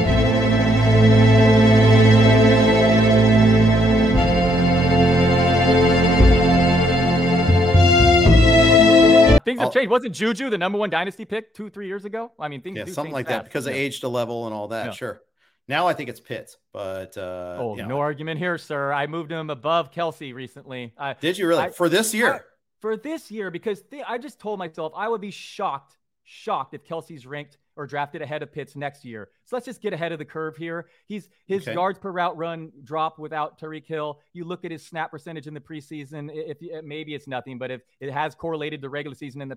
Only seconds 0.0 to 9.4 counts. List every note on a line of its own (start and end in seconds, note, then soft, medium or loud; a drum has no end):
0.05 4.12 A1 medium
0.05 4.12 A2 medium
0.05 4.12 C4 medium
0.05 4.12 A4 soft
0.05 4.12 E5 medium
0.05 taiko medium
4.14 8.05 F1 soft
4.14 8.06 F2 medium
4.14 8.01 C4 soft
4.14 7.71 A4 soft
4.14 7.71 F5 soft
4.14 taiko soft
6.20 taiko medium
7.49 taiko low-mid medium
7.74 8.23 F4 medium
7.74 8.22 F5 soft
7.74 8.23 F5 medium
7.74 taiko low-mid medium
8.00 taiko low medium
8.24 8.34 A1 medium
8.24 8.98 A2 medium
8.24 8.33 A2 medium
8.24 9.38 A2 medium
8.24 9.38 A3 medium
8.24 9.38 C4 medium
8.24 9.38 E4 medium
8.24 9.27 E4 medium
8.24 9.38 A4 medium
8.24 9.38 C5 medium
8.24 9.28 E5 medium
8.24 9.27 E5 medium
8.24 taiko medium
8.77 8.86 A1 soft
8.77 8.85 A2 soft
9.02 9.10 A1 soft
9.02 9.11 A2 soft
9.28 9.36 A1 medium
9.28 9.36 A2 medium
9.28 9.38 A3 soft
9.28 9.38 D4 medium
9.28 9.38 D5 medium
9.28 taiko medium